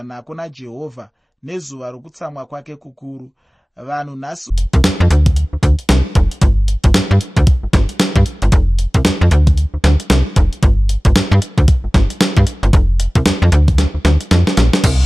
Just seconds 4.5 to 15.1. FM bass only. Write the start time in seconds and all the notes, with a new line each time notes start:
Already playing: F1
4.74 C2
5.00 F2
5.11 D2
5.53 D2
5.63 D2
5.90 C2
6.16 F1
6.42 G1
6.84 G1
6.95 G2
7.11 G2
7.37 D2
7.63 G1
7.73 G1
8.16 G2
8.42 G1
8.52 F1
8.95 C2
9.05 F2
9.21 F2
9.31 D2
9.74 D2
9.84 D2
10.10 C2
10.37 F1
10.63 G1
11.05 G1
11.16 G2
11.32 G2
11.58 D2
11.84 G1
11.94 G1
12.37 G2
12.63 G1
12.73 F1
13.16 C2
13.26 F2
13.42 F2
13.52 D2
13.94 D2
14.05 D2
14.31 F2
14.58 A#1
14.84 C2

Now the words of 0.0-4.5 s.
nako najehovha nezuva rokutsamwa kwake kukuru. Vanhu nhasi